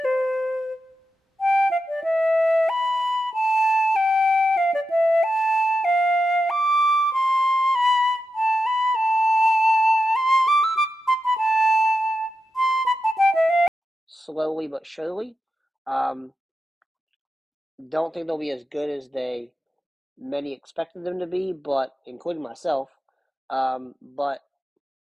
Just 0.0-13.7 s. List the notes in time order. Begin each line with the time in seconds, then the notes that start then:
0.05 C5
1.41 G5
1.71 F5
1.89 D5
2.04 E5
2.69 B5
3.34 A5
3.96 G5
4.57 F5
4.74 D5
4.90 E5
5.23 A5
5.85 F5
6.50 D6
7.13 C6
7.75 B5
8.35 A5
8.66 B5
8.95 A5
10.16 C6
10.48 D6
10.64 E6
10.77 D6
11.08 C6
11.25 B5
11.38 A5
12.56 C6
12.86 B5
13.04 A5
13.18 G5
13.35 E5
13.49 F5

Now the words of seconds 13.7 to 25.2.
slowly but surely. Um, don't think they'll be as good as they many expected them to be, but including myself. Um, but